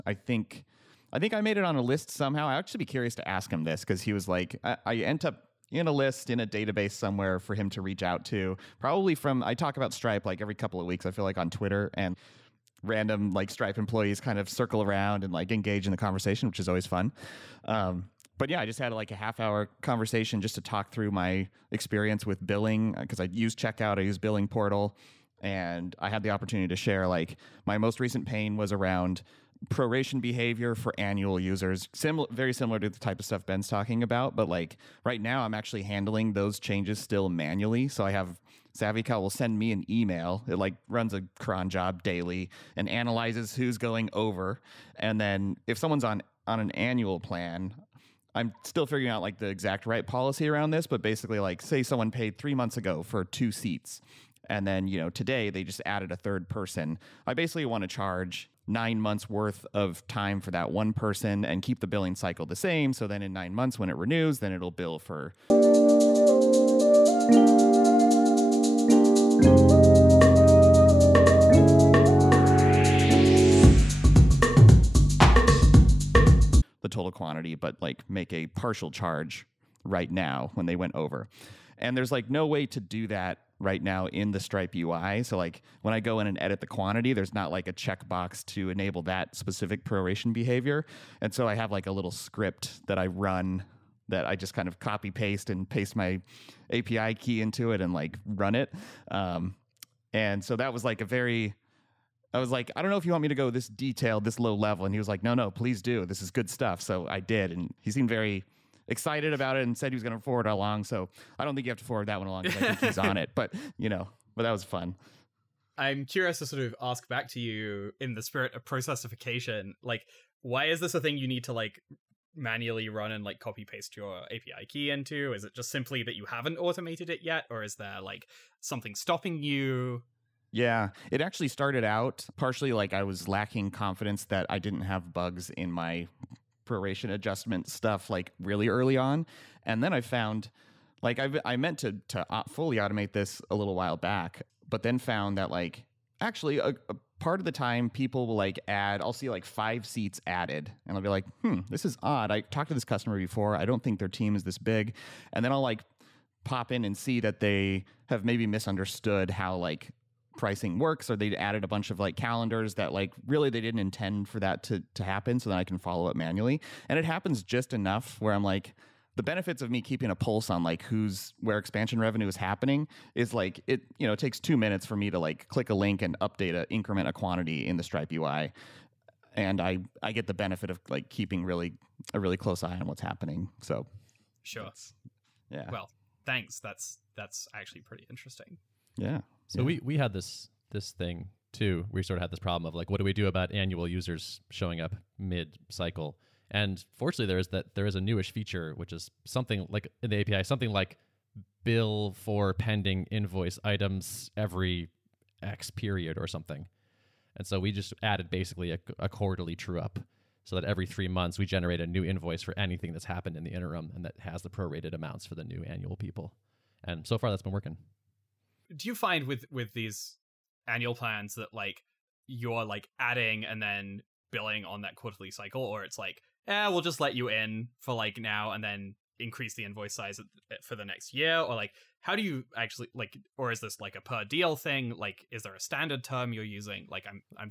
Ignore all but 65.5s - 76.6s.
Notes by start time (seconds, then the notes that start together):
Already playing: A#3 D4 F4 G4
65.50 D5
65.62 shaker
65.74 shaker
65.89 shaker
66.01 shaker
66.15 D5, shaker
66.27 C5, shaker
66.41 shaker
66.53 shaker
66.68 shaker
66.80 D5, shaker
66.94 shaker
67.06 F5, shaker
67.20 shaker
67.29 A#3 D4, shaker
67.34 F4 G4 F5
67.47 shaker
67.59 shaker
67.73 shaker
67.85 shaker
67.99 shaker
68.11 shaker
68.26 shaker
68.37 shaker
68.52 shaker
68.64 shaker
68.78 shaker
68.88 A#3 D4 F4 G4, shaker
69.05 shaker
69.16 shaker
69.31 shaker
69.39 F1 G3 C4, shaker
69.44 G#3 D#4 G4 C5
69.57 shaker
69.69 D#5, shaker
69.83 shaker
69.95 shaker
70.10 shaker
70.21 cross-stick, shaker
70.36 D#5, shaker
70.48 shaker
70.62 shaker
70.74 shaker
70.89 D5, shaker
71.01 shaker
71.15 cross-stick, shaker
71.27 D#5, cross-stick, shaker
71.41 shaker
71.50 F#1 A3 C#4, riser, shaker
71.55 E4 G#4 E5
71.68 shaker
71.79 shaker
71.94 cross-stick, shaker
72.06 F#5, shaker
72.20 shaker
72.32 cross-stick, shaker
72.46 shaker
72.58 shaker
72.73 shaker
72.85 shaker
72.99 shaker
73.09 A3 C#4 E4 F#4, shaker
73.25 shaker
73.37 shaker
73.52 shaker
73.63 G1, kick, shaker
73.78 shaker
73.90 shaker
74.04 G1, shaker
74.16 kick, shaker
74.31 F1, shaker
74.42 cross-stick, shaker
74.57 G1, mid tom, shaker
74.69 kick, shaker
74.83 shaker
74.95 G1, shaker
75.10 shaker
75.21 A#1, kick, clap, shaker
75.36 cross-stick, shaker
75.48 F1, cross-stick, open hi-hat, shaker
75.62 G1, shaker
75.74 G1, kick, shaker
75.89 shaker
76.00 shaker
76.15 G1, cross-stick, shaker
76.27 kick, shaker
76.41 shaker
76.53 A#1, shaker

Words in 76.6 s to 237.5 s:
the total quantity, but like make a partial charge right now when they went over. And there's like no way to do that right now in the Stripe UI. So like when I go in and edit the quantity, there's not like a checkbox to enable that specific proration behavior. And so I have like a little script that I run that I just kind of copy paste and paste my API key into it and like run it. Um, and so that was like a very I was like, I don't know if you want me to go this detailed, this low level. And he was like, no, no, please do. This is good stuff. So I did. And he seemed very excited about it and said he was going to forward it along. So I don't think you have to forward that one along because I think he's on it. But, you know, but that was fun. I'm curious to sort of ask back to you in the spirit of processification, like, why is this a thing you need to like manually run and like copy paste your API key into? Is it just simply that you haven't automated it yet, or is there like something stopping you? Yeah, it actually started out partially like I was lacking confidence that I didn't have bugs in my proration adjustment stuff like really early on. And then I found like I I meant to to fully automate this a little while back, but then found that like actually a, a part of the time people will like add I'll see like five seats added and I'll be like, "Hmm, this is odd. I talked to this customer before. I don't think their team is this big." And then I'll like pop in and see that they have maybe misunderstood how like pricing works or they added a bunch of like calendars that like really they didn't intend for that to to happen so then I can follow up manually. And it happens just enough where I'm like the benefits of me keeping a pulse on like who's where expansion revenue is happening is like it you know it takes two minutes for me to like click a link and update a increment a quantity in the stripe ui and i i get the benefit of like keeping really a really close eye on what's happening so Sure. yeah Well, thanks. That's that's actually pretty interesting. yeah So we we had this this thing too. We sort of had this problem of like, what do we do about annual users showing up mid cycle? And fortunately, there is that there is a newish feature which is something like in the API, something like bill for pending invoice items every X period or something. And so we just added basically a, a quarterly true up so that every three months we generate a new invoice for anything that's happened in the interim and that has the prorated amounts for the new annual people. And so far, that's been working. do you find with with these annual plans that like you're like adding and then billing on that quarterly cycle or it's like eh we'll just let you in for like now and then increase the invoice size for the next year or like how do you actually like or is this like a per deal thing like is there a standard term you're using like i'm i'm